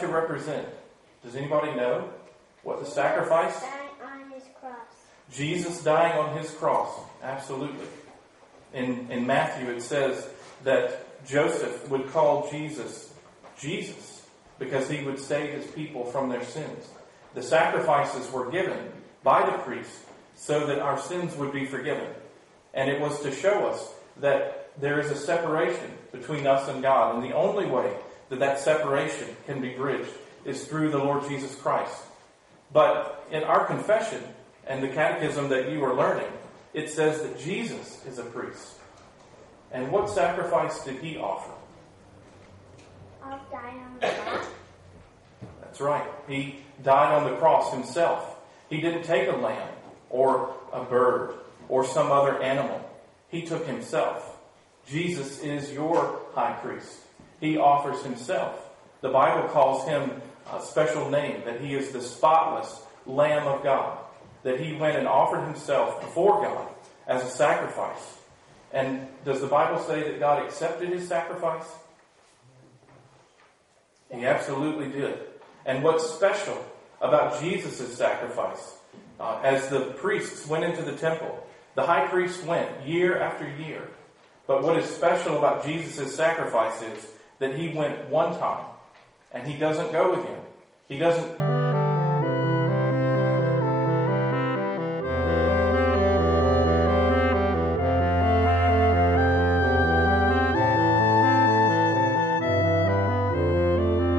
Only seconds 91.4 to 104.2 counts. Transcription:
Already playing: bass clarinet D3, tenor saxophone G3, clarinet G4, soprano saxophone D5
91.49 tenor saxophone B3
91.73 tenor saxophone G3, soprano saxophone A4
91.97 tenor saxophone F3
92.19 tenor saxophone C3, bass clarinet C3, clarinet E4, soprano saxophone B4
92.44 tenor saxophone E3
92.67 tenor saxophone G3, soprano saxophone C5
92.91 tenor saxophone C4
93.16 tenor saxophone G3
93.39 tenor saxophone E3
93.61 tenor saxophone C3, soprano saxophone A4
93.86 tenor saxophone E3
94.07 tenor saxophone G3, soprano saxophone B4
94.32 tenor saxophone C4
94.56 tenor saxophone G3
94.78 tenor saxophone E3
94.99 bass clarinet E2, tenor saxophone C3, clarinet G4, soprano saxophone C5
95.25 tenor saxophone E3
95.49 tenor saxophone G3
95.73 tenor saxophone C4
95.94 tenor saxophone G3, soprano saxophone D5
96.18 tenor saxophone E3
96.41 tenor saxophone C3
96.65 tenor saxophone E3
96.87 tenor saxophone G3, soprano saxophone C5
97.10 tenor saxophone C4
97.34 tenor saxophone G3
97.54 tenor saxophone E3
97.75 bass clarinet F2, tenor saxophone C3, clarinet A4, soprano saxophone F5
98.00 tenor saxophone F3
98.22 tenor saxophone A3
98.46 tenor saxophone C4
98.69 tenor saxophone A3
98.93 tenor saxophone F3
99.16 tenor saxophone C3, soprano saxophone G5
99.37 tenor saxophone F3
99.60 bass clarinet E2, tenor saxophone C3, clarinet G4
99.84 tenor saxophone E3
100.07 tenor saxophone G3
100.30 tenor saxophone C4
100.52 bass clarinet A2, tenor saxophone C3, clarinet E4, soprano saxophone A5
100.77 tenor saxophone E3
100.99 tenor saxophone A3
101.22 tenor saxophone C4
101.47 tenor saxophone A3
101.69 tenor saxophone E3
101.93 tenor saxophone C3
102.16 tenor saxophone E3
102.39 bass clarinet G2, tenor saxophone B2, soprano saxophone E5
102.62 tenor saxophone E3
102.85 tenor saxophone G3, soprano saxophone B4
103.09 tenor saxophone B3
103.30 bass clarinet F2, tenor saxophone D3, clarinet F4, soprano saxophone C5
103.53 tenor saxophone F3
103.77 tenor saxophone A3, soprano saxophone D5
103.99 tenor saxophone C4

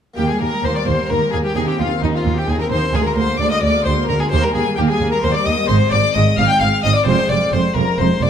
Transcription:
0.14 double bass section D#2, harpsichord A#3 D#4 G4, violin section G4 G5
0.18 cello section D#2, harpsichord D#2, viola section A#3, violin G4
0.29 viola section G3, violin section G#4 G#5, violin G#4
0.40 double bass section D#2, cello section D#2, harpsichord D#2, viola section A#3, violin section A#4 A#5, violin A#4
0.53 viola section G3
0.63 double bass section D#2, cello section D#2, harpsichord D#2, viola section A#3, violin section C5 C6, violin C5
0.74 viola section G3, violin section D5 D6, violin D5
0.86 cello section D#2, harpsichord D#2, double bass section D#2, viola section A#3, violin section C5 C6, violin C5
0.97 viola section G3
1.09 harpsichord D#2, double bass section D#2, cello section D#2, viola section A#3, violin section A#4 A#5, violin A#4
1.21 viola section G3
1.32 cello section D#2, double bass section D#2, harpsichord D#2, viola section A#3, violin G#4, violin section G#4 G#5
1.43 viola section G3, violin G4, violin section G4 G5
1.52 harpsichord C4 D#4 G#4, viola section D#4, violin G#4
1.56 double bass section D#2, cello section D#2, harpsichord D#2, violin section G#4 G#5
1.67 viola section C4, violin G4, violin section G4 G5
1.79 double bass section D#2, cello section D#2, harpsichord D#2, viola section D#4, violin section F4 F5, violin F4
1.91 viola section C4
2.01 double bass section D#2, cello section D#2, harpsichord D#2, viola section D#4, violin section D#4 D#5, violin D#4
2.13 viola section C4, violin section F4 F5, violin F4
2.24 double bass section D#2, cello section D#2, harpsichord D#2, viola section D#4
2.35 viola section C4, violin section G4 G5, violin G4
2.47 double bass section D#2, cello section D#2, harpsichord D#2, viola section D#4, violin section G#4 G#5, violin G#4
2.60 viola section C4, violin section A#4 A#5, violin A#4
2.70 double bass section D#2, cello section D#2, harpsichord D#2, viola section D#4, violin section C5 C6, violin C5
2.83 viola section C4
2.91 double bass section D2, cello section D2, viola section G#3, harpsichord A#3 F4 A#4, violin section G#4 G#5, violin G#4
2.96 harpsichord D2
3.04 viola section A#3, violin section A#4 A#5, violin A#4
3.16 double bass section D2, cello section D2, harpsichord D2, viola section G#3, violin section C5 C6, violin C5
3.29 viola section A#3
3.39 double bass section D2, cello section D2, harpsichord D2, viola section G#3, violin section D5 D6, violin D5
3.51 viola section A#3, violin section D#5 D#6, violin D#5
3.62 cello section D2, double bass section D2, harpsichord D2, viola section G#3, violin section D5 D6, violin D5
3.75 viola section A#3
3.85 cello section D2, double bass section D2, harpsichord D2, viola section G#3, violin C5, violin section C5 C6
3.98 viola section A#3
4.07 cello section D2, double bass section D2, harpsichord D2, viola section G#3, violin section A#4 A#5, violin A#4
4.20 viola section A#3, violin section G#4 G#5, violin G#4
4.29 cello section D#2, double bass section D#2, harpsichord A#3 D#4 G4, violin section C5 C6, violin C5
4.33 harpsichord D#2, viola section A#3
4.43 viola section G3, violin section A#4 A#5, violin A#4
4.53 cello section D#2, double bass section D#2, harpsichord D#2, viola section A#3, violin section G#4 G#5, violin G#4
4.66 viola section G3
4.76 double bass section D#2, cello section D#2, harpsichord D#2, viola section A#3, violin section G4 G5, violin G4
4.88 viola section G3, violin section G#4 G#5, violin G#4
5.00 double bass section D#2, cello section D#2, harpsichord D#2, viola section A#3
5.11 viola section G3, violin section A#4 A#5, violin A#4
5.22 double bass section D#2, cello section D#2, harpsichord D#2, viola section A#3, violin section C5 C6, violin C5
5.34 viola section G3, violin section D5 D6, violin D5
5.45 double bass section D#2, cello section D#2, harpsichord D#2, viola section A#3, violin D#5, violin section D#5 D#6
5.59 viola section G3
5.65 harpsichord G#3 D#4 G#4, violin section C5 C6, violin C5
5.69 double bass section G#1, cello section G#2, harpsichord G#2, viola section G#3
5.91 double bass section G#1, harpsichord G#2, cello section G#2, viola section G#3, violin section D5 D6, violin D5
6.14 double bass section G#1, cello section G#2, harpsichord G#2, viola section G#3, violin section D#5 D#6, violin D#5
6.37 double bass section G#1, harpsichord G#2, cello section G#2, viola section G#3, violin section F5 F6, violin F5
6.48 violin G5, violin section G5 G6
6.59 double bass section G#1, harpsichord G#2, cello section G#2, viola section G#3, violin F5, violin section F5 F6
6.83 double bass section G#1, harpsichord G#2, cello section G#2, viola section G#3, violin D#5, violin section D#5 D#6
6.95 violin D5, violin section D5 D6
7.04 double bass section F1, cello section F2, viola section G#3, harpsichord C4 F4 G#4, violin C5, violin section C6
7.08 harpsichord F2, violin section C5
7.29 double bass section F1, cello section F2, harpsichord F2, viola section G#3, violin D5, violin section D5 D6
7.52 double bass section F1, cello section F2, harpsichord F2, viola section G#3, violin C5, violin section C5 C6
7.75 double bass section F1, cello section F2, harpsichord F2, viola section G#3, violin A#4, violin section A#4 A#5
7.98 double bass section F1, cello section F2, harpsichord F2, viola section G#3, violin C5, violin section C5 C6
8.21 double bass section F1, cello section F2, harpsichord F2, viola section G#3, violin D5, violin section D5 D6

